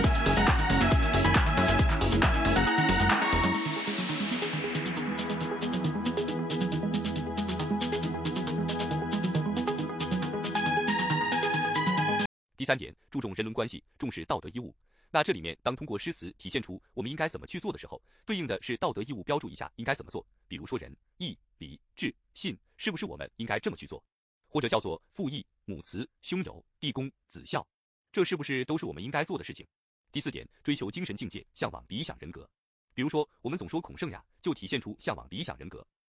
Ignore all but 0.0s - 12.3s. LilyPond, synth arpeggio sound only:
\new Staff \with { instrumentName = "Synth arpeggio sound" } { \clef bass \time 4/4 \key e \lydian \tempo 4 = 137 gis16 dis16 gis'16 gis16 fis16 dis16 gis16 ais16 gis'16 dis16 gis'16 dis16 fis16 dis16 gis16 gis16 | gis16 dis16 gis'16 gis16 fis16 dis16 gis16 ais16 gis'16 dis16 fis16 gis16 gis16 gis16 gis16 gis16 | gis16 dis16 gis'16 gis16 fis16 dis16 gis16 b16 gis'16 dis16 gis'16 dis16 fis16 dis16 gis16 gis16 | gis16 dis16 gis'16 gis16 fis16 dis16 gis16 b16 gis'16 dis16 gis'16 dis16 fis16 dis16 gis16 gis16 |
gis16 dis16 gis'16 gis16 fis16 dis16 gis16 b16 gis'16 dis16 gis'16 dis16 fis16 dis16 gis16 gis16 | gis16 dis16 gis'16 gis16 fis16 dis16 gis16 b16 gis'16 dis16 gis'16 dis16 fis16 dis16 gis16 gis16 | gis16 dis16 gis'16 gis16 fis16 dis16 gis16 b16 gis'16 dis16 gis'16 dis16 fis16 dis16 gis16 gis16 | }